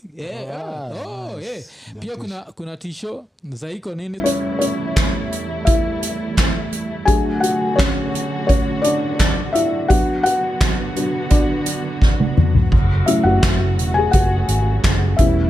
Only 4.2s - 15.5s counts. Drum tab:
CC |----------------|----------------|----------------|x---------------|
HH |x-x-x-x-x-x-x-x-|x-x-x-x-x-x-x-x-|x-x-x-x-x-x-----|--x-x-x-x-x-x-x-|
CP |----x-------x---|----x-------x---|----x-----------|----x-------x---|
SD |----o-------o---|----o-------o---|----o-------o---|----o-------o---|
T1 |----------------|----------------|-------------o--|----------------|
T2 |----------------|----------------|--------------o-|----------------|
FT |----------------|----------------|---------------o|----------------|
BD |----o---o---o---|o---o---o---o---|o---o---o---o---|o---o---o---o-o-|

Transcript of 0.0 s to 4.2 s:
Yeah, yeah. Oh, yeah. pia kuna kuna tisho za iko nini.